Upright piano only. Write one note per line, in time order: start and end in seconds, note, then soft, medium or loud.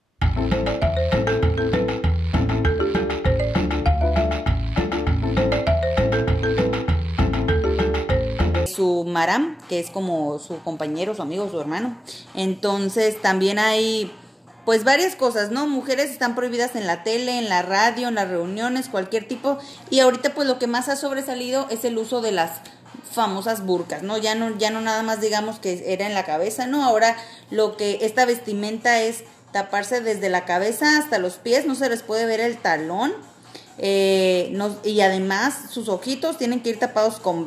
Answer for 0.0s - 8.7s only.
0.36 0.42 C4 medium
0.36 0.42 E4 medium
0.36 0.42 A4 medium
0.51 0.73 C4 medium
0.51 0.73 E4 medium
0.51 0.73 A4 medium
1.12 1.18 C4 medium
1.12 1.18 E4 medium
1.12 1.18 A4 medium
1.28 1.38 C4 medium
1.28 1.39 E4 medium
1.28 1.39 A4 medium
1.58 1.63 C4 medium
1.58 1.63 E4 medium
1.58 1.64 A4 medium
1.72 1.94 C4 medium
1.72 1.94 E4 medium
1.72 1.95 A4 medium
2.33 2.39 C4 medium
2.33 2.39 E4 medium
2.33 2.39 A4 medium
2.49 2.60 C4 medium
2.49 2.60 E4 medium
2.49 2.60 A4 medium
2.79 2.85 D4 medium
2.79 2.85 F4 medium
2.79 2.85 A4 medium
2.95 3.16 D4 medium
2.95 3.16 F4 medium
2.95 3.16 A4 medium
3.55 3.61 D4 medium
3.55 3.61 F4 medium
3.55 3.61 A4 medium
3.71 3.81 D4 medium
3.71 3.82 F4 soft
3.71 3.82 A4 medium
4.01 4.06 D4 medium
4.01 4.07 F4 medium
4.01 4.07 B4 medium
4.17 4.38 D4 medium
4.17 4.38 F4 medium
4.17 4.38 A4 medium
4.77 4.82 D4 medium
4.77 4.82 F4 medium
4.77 4.82 A4 medium
4.92 5.02 D4 medium
4.92 5.03 F4 medium
4.92 5.03 A4 medium
5.22 5.27 C4 medium
5.22 5.28 E4 medium
5.22 5.28 A4 medium
5.37 5.58 C4 medium
5.37 5.58 E4 medium
5.37 5.58 A4 medium
5.97 6.03 C4 medium
5.97 6.03 E4 medium
5.97 6.03 A4 medium
6.12 6.23 C4 medium
6.12 6.23 E4 soft
6.12 6.23 A4 medium
6.42 6.48 C4 medium
6.42 6.48 E4 medium
6.42 6.48 A4 medium
6.57 6.79 C4 medium
6.57 6.79 E4 medium
6.57 6.79 A4 medium
7.18 7.24 C4 medium
7.18 7.24 E4 medium
7.18 7.24 A4 medium
7.33 7.44 C4 medium
7.33 7.44 E4 medium
7.33 7.45 A4 medium
7.64 7.69 D4 medium
7.64 7.70 F4 medium
7.64 7.70 A4 medium
7.78 8.00 D4 medium
7.78 8.00 F4 medium
7.78 8.00 A4 medium
8.40 8.45 D4 medium
8.40 8.45 F4 medium
8.40 8.45 A4 medium
8.54 8.65 D4 soft
8.54 8.65 F4 soft
8.54 8.65 A4 medium